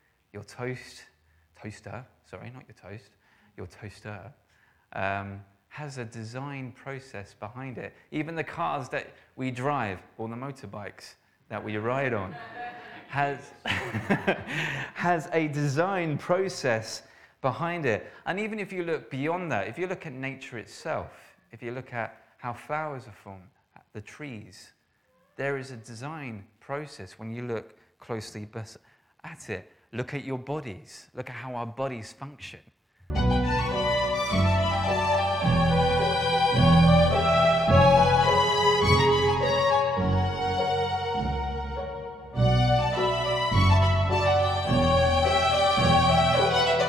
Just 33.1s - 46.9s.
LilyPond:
<<
  \new Staff \with { instrumentName = "Violin section" } { \time 4/4 \key b \minor \tempo 4 = 105 fis''16 g''16 a''16 cis'''16 b''8. d'''16 cis'''16 a''16 b''16 g''16 a''8 g''8~ | g''1 | gis''4 b''4 cis'''16 ais''16 b''16 gis''16 ais''8 gis''8 | fis''2. r4 |
fis''8. a''16 b''4 cis'''16 a''16 b''8 a''16 fis''16 g''8~ | g''2.~ g''16 fis''16 e''16 d''16 | }
  \new Staff \with { instrumentName = "Viola section" } { \time 4/4 \key b \minor b'4 d''4 e''4 d''4 | cis''8 b'4. cis''8 d''8 e''4 | cis''8 b'8 gis'2 cis''4 | ais'2.~ ais'8 r8 |
d''4 e''8 d''8 e''4 d''4 | cis''4 e''8 d''8 cis''8 e''8 b'4 | }
  \new Staff \with { instrumentName = "Violin section" } { \time 4/4 \key b \minor r4 <fis' d''>4 r4 <fis' d''>4 | r4 <g' cis''>4 r4 <g' cis''>4 | r4 <b' cis''>4 r4 <b' cis''>4 | r4 <ais' cis''>4 r4 <ais' cis''>4 |
r4 <fis' d''>4 r4 <fis' d''>4 | r4 <g' cis''>4 r4 <g' cis''>4 | }
  \new Staff \with { instrumentName = "Cello section" } { \clef bass \time 4/4 \key b \minor b,4 r4 fis,4 r4 | e,4 r4 e,4 r4 | eis,4 r4 eis,4 r4 | fis,4 r4 cis,4 r4 |
b,4 r4 fis,4 r4 | e,4 r4 e,4 r4 | }
  \new Staff \with { instrumentName = "Double bass section" } { \clef bass \time 4/4 \key b \minor b,,4 r4 fis,,4 r4 | e,,4 r4 e,,4 r4 | eis,,4 r4 eis,,4 r4 | fis,,4 r4 cis,4 r4 |
b,,4 r4 fis,,4 r4 | e,,4 r4 e,,4 r4 | }
>>